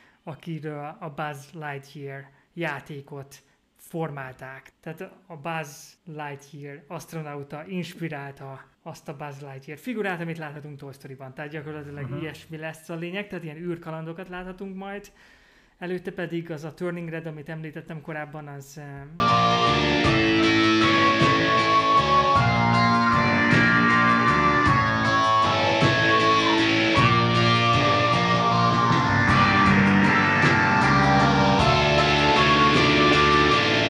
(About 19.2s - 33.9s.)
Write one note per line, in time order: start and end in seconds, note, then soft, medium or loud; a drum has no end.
19.20 19.67 A#2 medium
19.20 20.03 F3 medium
19.20 20.03 A#3 medium
19.20 20.06 A#3 medium
19.20 19.65 D4 medium
19.20 20.03 D4 medium
19.20 20.03 A#4 medium
19.20 19.73 D5 medium
19.28 19.53 A#1 medium
19.28 20.05 F4 medium
19.28 closed hi-hat medium
19.66 19.91 D2 medium
19.66 20.05 D4 medium
19.66 closed hi-hat medium
19.66 maracas soft
19.86 maracas soft
20.04 20.53 A1 medium
20.04 21.97 A2 medium
20.04 22.34 E3 medium
20.04 22.33 A3 medium
20.04 22.33 C#4 medium
20.04 22.33 A4 medium
20.04 20.41 E5 loud
20.04 kick loud
20.04 closed hi-hat medium
20.04 maracas medium
20.26 maracas soft
20.43 21.56 E4 medium
20.43 20.83 E5 medium
20.43 closed hi-hat medium
20.63 maracas medium
20.81 21.06 G1 medium
20.81 21.95 C#4 medium
20.81 21.18 C#5 medium
20.81 closed hi-hat medium
21.19 21.45 A1 medium
21.19 22.36 A3 medium
21.19 22.39 C#5 medium
21.19 snare medium
21.19 closed hi-hat medium
21.19 maracas medium
21.58 21.83 A1 medium
21.58 22.35 E4 medium
21.58 closed hi-hat medium
21.79 maracas medium
21.96 22.21 D2 medium
21.96 22.35 C#4 medium
21.96 closed hi-hat medium
22.35 22.84 A#1 medium
22.35 24.28 A#2 medium
22.35 24.64 F3 medium
22.35 24.64 A#3 medium
22.35 24.64 D4 medium
22.35 24.64 A#4 medium
22.35 22.72 F5 medium
22.35 kick loud
22.35 closed hi-hat medium
22.35 maracas medium
22.56 maracas soft
22.73 23.88 F4 medium
22.73 23.13 F5 medium
22.73 closed hi-hat medium
22.94 maracas medium
23.11 23.37 G1 medium
23.11 24.26 D4 medium
23.11 23.49 D5 medium
23.11 kick medium
23.11 closed hi-hat medium
23.50 23.75 A#1 medium
23.50 24.66 A#3 medium
23.50 24.67 D5 medium
23.50 snare medium
23.50 closed hi-hat medium
23.50 maracas medium
23.89 24.14 A#1 medium
23.89 24.66 F4 medium
23.89 closed hi-hat medium
24.09 maracas medium
24.27 24.52 D2 medium
24.27 24.66 D4 medium
24.27 closed hi-hat medium
24.66 25.15 A1 medium
24.66 26.59 A2 medium
24.66 26.95 E3 medium
24.66 26.95 A3 medium
24.66 26.95 C#4 medium
24.66 26.95 A4 medium
24.66 25.03 C#5 medium
24.66 kick loud
24.66 closed hi-hat medium
24.66 maracas medium
24.86 maracas soft
25.05 26.19 E4 medium
25.05 25.45 C#5 medium
25.05 closed hi-hat medium
25.24 maracas medium
25.42 25.68 G1 medium
25.42 26.57 C#4 medium
25.42 25.80 A4 medium
25.42 closed hi-hat medium
25.81 26.06 A1 medium
25.81 26.98 A3 medium
25.81 26.55 C#5 medium
25.81 snare loud
25.81 closed hi-hat medium
25.81 maracas medium
26.19 26.44 A1 medium
26.19 26.97 E4 medium
26.19 closed hi-hat medium
26.39 maracas medium
26.58 26.83 A1 medium
26.58 26.97 C#4 medium
26.58 closed hi-hat medium
26.96 27.45 A#1 medium
26.96 28.90 A#2 medium
26.96 29.26 F3 medium
26.96 29.26 A#3 medium
26.96 29.26 D4 medium
26.96 29.26 A#4 medium
26.96 28.85 D5 loud
26.96 kick loud
26.96 closed hi-hat medium
26.96 maracas loud
27.35 28.51 F4 medium
27.35 closed hi-hat medium
27.55 maracas medium
27.73 27.98 G1 medium
27.73 28.88 D4 medium
27.73 kick medium
27.73 closed hi-hat medium
28.12 28.37 A#1 medium
28.12 29.27 A#3 medium
28.12 snare soft
28.12 maracas medium
28.33 snare soft
28.51 28.75 A#1 medium
28.51 29.28 F4 medium
28.72 snare medium
28.88 29.13 A1 medium
28.88 29.28 D4 medium
28.88 snare medium
29.08 floor tom medium
29.27 29.62 G1 medium
29.27 30.05 G2 medium
29.27 30.05 D3 medium
29.27 29.67 G3 medium
29.27 31.56 A#3 medium
29.27 29.67 A#3 loud
29.27 33.89 D4 medium
29.27 29.67 D4 medium
29.27 31.57 G4 medium
29.27 29.65 G4 loud
29.27 29.69 D5 medium
29.27 33.85 A5 medium
29.27 kick loud
29.27 crash loud
29.27 maracas medium
29.66 30.01 G1 medium
29.66 30.03 G3 medium
29.66 30.04 A#3 medium
29.66 30.05 D4 medium
29.66 30.05 G4 medium
29.66 30.07 A#4 medium
29.66 kick medium
29.66 closed hi-hat medium
29.86 maracas medium
30.04 30.73 G1 medium
30.04 30.44 G3 medium
30.04 30.43 A#3 medium
30.04 30.44 D4 medium
30.04 30.42 G4 medium
30.04 30.45 A4 medium
30.04 closed hi-hat medium
30.42 30.80 G3 soft
30.42 30.81 A#3 medium
30.42 30.83 D4 medium
30.42 30.82 G4 medium
30.42 30.83 A4 medium
30.42 snare loud
30.42 closed hi-hat medium
30.42 maracas medium
30.81 31.50 C#2 medium
30.81 31.21 G3 medium
30.81 31.20 A#3 medium
30.81 31.20 D4 medium
30.81 31.22 G4 medium
30.81 31.19 G4 medium
30.81 closed hi-hat medium
30.81 maracas soft
31.03 maracas medium
31.20 31.57 G3 medium
31.20 31.57 A#3 medium
31.20 31.59 D4 medium
31.20 31.57 G4 medium
31.20 31.59 A#4 medium
31.20 closed hi-hat medium
31.58 32.27 D2 medium
31.58 32.33 D3 medium
31.58 31.98 A3 medium
31.58 31.98 D4 loud
31.58 33.88 F4 medium
31.58 31.97 F4 loud
31.58 33.87 A4 medium
31.58 31.98 A4 medium
31.58 kick loud
31.58 closed hi-hat loud
31.58 maracas loud
31.97 32.34 A3 medium
31.97 32.36 D4 medium
31.97 32.37 F4 medium
31.97 32.38 A4 medium
31.97 closed hi-hat medium
32.18 maracas medium
32.35 32.70 D2 medium
32.35 33.11 D3 medium
32.35 32.75 A3 medium
32.35 32.75 D4 medium
32.35 32.72 F4 medium
32.35 32.72 C#5 medium
32.35 closed hi-hat medium
32.73 33.09 D2 medium
32.73 33.12 A3 medium
32.73 33.13 D4 medium
32.73 33.13 F4 medium
32.73 33.58 D5 medium
32.73 snare loud
32.73 closed hi-hat medium
32.73 maracas medium
33.12 33.47 D2 medium
33.12 33.87 D3 medium
33.12 33.51 A3 medium
33.12 33.51 D4 medium
33.12 33.49 F4 medium
33.12 closed hi-hat medium
33.12 maracas soft
33.32 maracas medium
33.50 33.86 A1 medium
33.50 33.88 A3 medium
33.50 33.89 D4 medium
33.50 33.87 F4 medium
33.50 closed hi-hat medium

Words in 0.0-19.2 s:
akiről a Buzz Lightyear játékot formálták. Tehát a Buzz Lightyear astronauta inspirálta azt a Buzz Lightyear figurát, amit láthatunk Toy Story-ban. Tehát gyakorlatilag uh-huh. ilyesmi lesz a lényeg, tehát ilyen űrkalandokat láthatunk majd. Előtte pedig az a Turning Red, amit említettem korábban, az